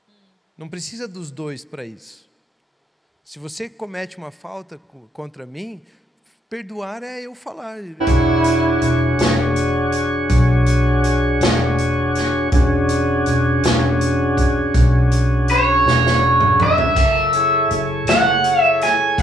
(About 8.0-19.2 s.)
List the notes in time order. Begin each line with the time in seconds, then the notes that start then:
Already playing: E4
8.07 E1 D4 F#4 G#4 C#5, kick, closed hi-hat
8.44 closed hi-hat
8.82 E1, closed hi-hat
9.19 E1, snare, closed hi-hat
9.56 closed hi-hat
9.92 closed hi-hat
10.29 B1, kick, closed hi-hat
10.66 closed hi-hat
11.04 closed hi-hat
11.41 E1, snare, closed hi-hat
11.78 closed hi-hat
12.15 snare, closed hi-hat
12.52 E1 C#4 D4 F#4 G#4, kick, closed hi-hat
12.89 closed hi-hat
13.26 E1, closed hi-hat
13.63 E1, snare, closed hi-hat
14.01 closed hi-hat
14.37 kick, closed hi-hat
14.74 B1, kick, closed hi-hat
15.12 closed hi-hat
15.48 C#5, closed hi-hat
15.86 E1, snare
16.06 snare
16.40 mid tom
16.60 E5, mid tom
16.78 floor tom
16.96 F#1 F4 A4 A#4 D5, kick, closed hi-hat, splash
17.33 E4 G#4 A4 C#5, closed hi-hat
17.71 F#1, closed hi-hat
18.07 F#1 F#5, snare, closed hi-hat
18.44 closed hi-hat
18.60 E5
18.81 G#5, snare, closed hi-hat
19.18 C#2, kick, closed hi-hat